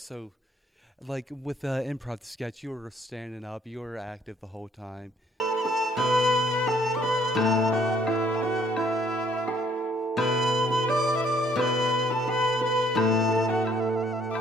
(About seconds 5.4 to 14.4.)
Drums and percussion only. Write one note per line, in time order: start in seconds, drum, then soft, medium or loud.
5.98 high woodblock soft
6.68 low woodblock soft
7.37 high woodblock medium
8.07 high woodblock soft
8.07 low woodblock soft
8.77 high woodblock medium
9.48 low woodblock soft
10.18 high woodblock medium
10.89 high woodblock soft
11.59 high woodblock medium
12.29 low woodblock soft
12.97 high woodblock medium
13.67 high woodblock soft
14.35 high woodblock soft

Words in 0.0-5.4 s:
So like with the improv sketch, you were standing up, you were active the whole time.